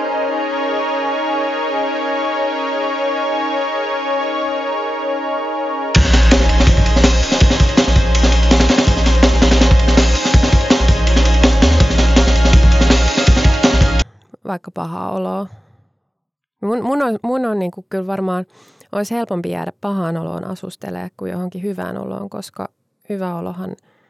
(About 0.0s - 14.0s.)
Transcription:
0.00 5.91 C#4 medium
0.00 5.91 D#4 medium
0.00 5.91 G#4 medium
0.00 5.91 A#4 medium
0.10 5.93 C#5 medium
5.95 6.40 A#1 loud
5.95 14.02 C#4 medium
5.95 14.02 D#4 medium
5.95 14.02 G#4 medium
5.95 11.78 C5 medium
5.95 kick loud
5.95 crash medium
5.95 ride medium
5.95 sub drop medium
6.04 snare soft
6.13 snare soft
6.13 ride medium
6.23 ride soft
6.31 snare loud
6.31 ride loud
6.40 6.49 A#1 medium
6.40 snare soft
6.49 7.21 A#1 medium
6.49 ride medium
6.60 snare soft
6.67 kick loud
6.67 ride medium
6.77 kick medium
6.86 ride medium
6.96 snare soft
7.04 snare loud
7.04 open hi-hat medium
7.23 ride medium
7.32 snare soft
7.40 kick loud
7.40 ride medium
7.50 snare medium
7.60 kick medium
7.60 ride medium
7.69 ride soft
7.77 snare loud
7.77 ride medium
7.87 7.95 A#1 medium
7.87 snare soft
7.96 8.68 A#1 medium
7.96 kick medium
7.96 ride medium
8.15 ride loud
8.23 snare soft
8.32 ride medium
8.43 ride soft
8.51 snare loud
8.51 ride medium
8.60 snare loud
8.60 ride medium
8.69 snare loud
8.69 ride medium
8.78 snare loud
8.78 ride medium
8.87 9.32 A#1 loud
8.87 kick loud
8.87 ride medium
8.97 snare soft
9.06 snare soft
9.06 ride medium
9.15 ride soft
9.23 snare loud
9.23 ride loud
9.33 9.41 A#1 medium
9.33 snare soft
9.42 10.14 A#1 medium
9.42 snare loud
9.42 ride medium
9.51 snare loud
9.51 ride medium
9.61 snare loud
9.61 ride medium
9.71 kick loud
9.79 ride medium
9.88 snare soft
9.97 snare loud
9.97 open hi-hat medium
10.15 ride medium
10.25 snare soft
10.34 kick loud
10.34 ride medium
10.43 snare medium
10.52 kick medium
10.52 ride medium
10.61 ride soft
10.70 snare loud
10.70 ride medium
10.79 10.88 A#1 medium
10.79 snare soft
10.88 11.54 A#1 medium
10.88 kick loud
10.88 ride medium
11.07 ride medium
11.16 snare soft
11.25 ride medium
11.34 ride soft
11.43 snare loud
11.43 ride medium
11.53 11.63 G#1 loud
11.53 ride soft
11.61 11.78 D#2 loud
11.61 snare loud
11.61 ride medium
11.71 snare soft
11.80 12.25 A#1 loud
11.80 14.02 F5 medium
11.80 kick loud
11.80 ride medium
11.90 snare soft
11.98 snare soft
11.98 ride medium
12.08 ride soft
12.16 snare loud
12.16 ride medium
12.26 12.34 A#1 loud
12.26 snare medium
12.35 13.07 A#1 medium
12.35 ride medium
12.45 snare soft
12.53 kick loud
12.53 ride medium
12.63 kick medium
12.72 ride medium
12.81 snare medium
12.90 snare loud
12.90 open hi-hat medium
13.08 ride medium
13.17 snare soft
13.27 kick loud
13.27 ride medium
13.36 snare medium
13.44 kick medium
13.44 ride medium
13.54 ride soft
13.63 snare loud
13.63 ride medium
13.72 13.80 A#1 medium
13.72 snare soft
13.81 14.02 A#1 medium
13.81 kick medium
13.81 ride medium

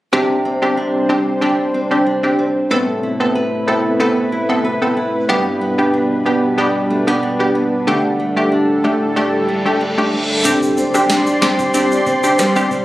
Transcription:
0.13 2.71 C3 medium
0.13 5.25 C3 medium
0.13 2.68 G3 medium
0.13 0.58 C4 medium
0.13 0.58 D4 medium
0.13 2.68 D4 medium
0.13 0.58 G4 loud
0.13 2.68 C5 medium
0.45 1.09 C4 medium
0.62 1.06 C4 medium
0.62 1.06 D4 medium
0.62 1.06 G4 medium
0.77 1.41 D4 medium
1.09 1.39 C4 medium
1.09 1.74 C4 medium
1.09 1.39 D4 medium
1.09 1.40 G4 medium
1.41 1.87 C4 medium
1.41 1.87 D4 medium
1.41 2.05 D4 medium
1.41 1.87 G4 medium
1.74 2.38 C4 medium
1.91 2.08 C4 medium
1.91 2.09 D4 medium
1.91 2.09 G4 medium
2.06 2.78 D4 medium
2.23 2.41 C4 medium
2.23 2.41 D4 medium
2.23 2.41 G4 medium
2.39 3.38 C4 medium
2.71 5.29 A2 medium
2.71 5.27 A3 medium
2.71 3.16 B3 medium
2.71 3.16 C4 medium
2.71 5.27 E4 medium
2.71 3.16 A4 loud
2.71 7.83 B4 medium
3.03 3.66 E4 medium
3.20 3.64 B3 medium
3.20 3.64 C4 medium
3.20 3.64 A4 medium
3.35 3.99 B4 medium
3.67 3.97 B3 medium
3.67 3.98 C4 medium
3.67 4.31 E4 medium
3.67 3.98 A4 medium
4.00 4.45 B3 medium
4.00 4.45 C4 medium
4.00 4.45 A4 loud
4.00 4.64 B4 medium
4.32 4.96 E4 medium
4.49 4.66 B3 medium
4.49 4.67 C4 medium
4.49 4.67 A4 medium
4.64 6.93 B4 medium
4.82 4.99 B3 medium
4.82 4.99 C4 medium
4.82 4.99 A4 medium
4.97 5.36 E4 medium
5.29 7.87 G2 medium
5.29 7.85 B2 medium
5.29 7.85 G3 medium
5.29 5.74 B3 loud
5.29 5.74 D4 medium
5.29 10.41 D4 medium
5.29 5.75 G4 loud
5.61 6.25 B3 medium
5.78 6.22 B3 medium
5.78 6.22 D4 medium
5.78 6.22 G4 medium
5.94 6.58 D4 medium
6.26 6.56 B3 medium
6.26 6.90 B3 medium
6.26 6.56 D4 medium
6.26 6.56 G4 medium
6.58 7.03 B3 medium
6.58 7.03 D4 medium
6.58 7.22 D4 medium
6.58 7.03 G4 loud
6.90 7.08 A3 medium
7.07 7.25 B3 medium
7.07 7.54 B3 soft
7.07 7.25 D4 medium
7.07 7.25 G4 medium
7.23 8.51 D4 medium
7.39 7.57 B3 medium
7.39 7.57 D4 medium
7.39 7.57 G4 medium
7.55 7.94 B3 medium
7.87 10.43 A2 medium
7.87 10.81 D3 medium
7.87 10.43 G3 medium
7.87 8.32 A3 medium
7.87 8.33 D4 medium
7.87 8.33 G4 loud
7.87 10.43 A4 medium
8.20 8.83 A3 medium
8.36 8.80 A3 medium
8.36 8.80 D4 medium
8.36 8.81 G4 medium
8.52 9.16 D4 medium
8.84 9.47 A3 medium
8.84 9.14 A3 medium
8.84 9.14 D4 medium
8.84 9.14 G4 medium
9.16 9.61 A3 medium
9.16 9.80 D4 medium
9.16 9.62 D4 medium
9.16 9.62 G4 loud
9.16 reverse cymbal medium
9.48 10.12 A3 medium
9.65 9.83 A3 medium
9.65 9.83 D4 medium
9.65 9.83 G4 medium
9.81 10.81 D4 medium
9.98 10.15 A3 medium
9.98 10.15 D4 medium
9.98 10.15 G4 medium
10.13 10.52 A3 medium
10.45 10.84 C2 loud
10.45 10.90 C4 medium
10.45 10.90 D4 medium
10.45 10.91 G4 loud
10.45 12.84 G4 medium
10.45 12.84 D5 medium
10.45 12.84 C6 medium
10.45 kick loud
10.45 closed hi-hat medium
10.45 shaker loud
10.62 shaker soft
10.78 11.42 C4 medium
10.78 shaker medium
10.94 11.32 B1 medium
10.94 11.38 C4 medium
10.94 11.38 D4 medium
10.94 11.39 G4 medium
10.94 shaker medium
11.10 11.73 D4 medium
11.10 snare loud
11.10 closed hi-hat medium
11.10 shaker medium
11.27 shaker medium
11.42 11.68 C2 loud
11.42 11.72 C4 medium
11.42 12.06 C4 medium
11.42 11.72 D4 medium
11.42 11.72 G4 medium
11.42 snare loud
11.42 shaker soft
11.59 kick loud
11.59 shaker medium
11.74 12.00 C2 loud
11.74 12.19 C4 medium
11.74 12.84 D4 medium
11.74 12.20 D4 medium
11.74 12.20 G4 loud
11.74 closed hi-hat medium
11.74 shaker medium
11.92 shaker medium
12.06 12.71 C4 medium
12.06 kick medium
12.06 shaker medium
12.23 12.41 C4 medium
12.23 12.41 D4 medium
12.23 12.41 G4 medium
12.23 shaker medium
12.39 12.84 G3 medium
12.39 cross-stick loud
12.39 snare medium
12.39 closed hi-hat medium
12.39 shaker medium
12.56 12.73 C4 medium
12.56 12.73 D4 medium
12.56 12.73 G4 medium
12.56 shaker medium
12.71 12.84 E1 medium
12.71 12.84 C4 medium
12.71 kick loud
12.71 shaker medium

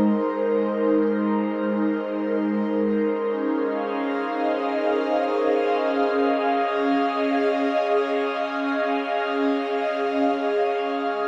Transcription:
0.00 2.85 G#3 medium
0.00 5.24 D#4 medium
0.00 6.14 A#4 medium
0.00 6.16 C5 medium
2.84 11.12 C#4 medium
3.13 11.28 G#4 medium
3.30 11.28 F5 medium
3.45 11.28 D#5 medium
11.11 11.28 G#3 medium
11.11 11.28 G#4 medium
11.11 11.28 G#6 medium

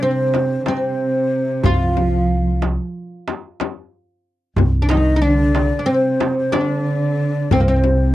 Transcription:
0.00 0.59 C3 medium
0.00 0.67 C4 medium
0.00 0.66 C5 medium
0.34 darbuka tek medium
0.34 frame drum medium
0.60 0.67 D3 soft
0.66 1.65 C3 medium
0.66 1.61 C4 medium
0.66 1.68 C5 medium
0.66 darbuka tek medium
0.66 frame drum medium
1.63 2.75 C2 loud
1.63 2.63 F3 medium
1.63 2.59 F4 loud
1.63 2.63 F5 medium
1.63 darbuka dum medium
1.63 frame drum medium
1.97 frame drum medium
2.62 darbuka tek medium
2.62 frame drum medium
3.28 darbuka tek medium
3.28 frame drum medium
3.60 darbuka tek medium
3.60 frame drum medium
4.56 5.68 C2 loud
4.56 darbuka dum medium
4.56 frame drum medium
4.82 4.88 D4 medium
4.89 5.21 D#3 medium
4.89 5.15 D#4 medium
4.89 5.25 D#5 medium
4.89 darbuka tek medium
4.89 frame drum medium
5.16 5.21 D#4 medium
5.22 5.35 D#3 medium
5.22 5.78 D4 medium
5.22 5.91 D5 loud
5.35 5.84 D3 medium
5.55 darbuka tek medium
5.55 frame drum medium
5.79 5.87 D4 medium
5.86 6.54 C3 medium
5.86 6.48 C4 medium
5.86 6.38 C5 medium
6.20 darbuka tek medium
6.20 frame drum medium
6.38 6.57 C5 medium
6.52 7.52 D3 medium
6.52 7.52 D4 medium
6.52 7.52 D5 medium
6.52 darbuka tek medium
6.52 frame drum medium
7.51 8.14 C2 loud
7.51 7.64 C3 medium
7.51 7.59 C4 medium
7.51 7.66 C5 medium
7.51 frame drum medium
7.51 darbuka dum medium
7.60 7.66 A#3 medium
7.65 8.14 C3 medium
7.65 8.14 C4 medium
7.65 8.14 C5 medium
7.84 frame drum medium

